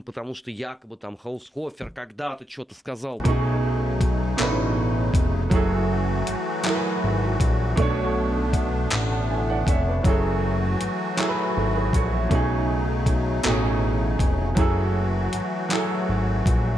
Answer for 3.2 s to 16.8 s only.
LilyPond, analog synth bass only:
\new Staff \with { instrumentName = "Analog synth bass" } { \clef bass \time 6/8 \key fis \minor \tempo 4. = 53 b,,4. a,,4 eis,,8 | fis,,4 gis,,8 r8 gis,,8 ais,,8 | b,,4. a,,4 eis,,8 | fis,,4 gis,,8 r8 gis,,8 ais,,8 |
b,,4. a,,4 eis,,8 | fis,,4 gis,,8 r8 gis,,8 ais,,8 | }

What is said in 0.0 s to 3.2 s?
потому что якобы там Хаусхофер когда-то что-то сказал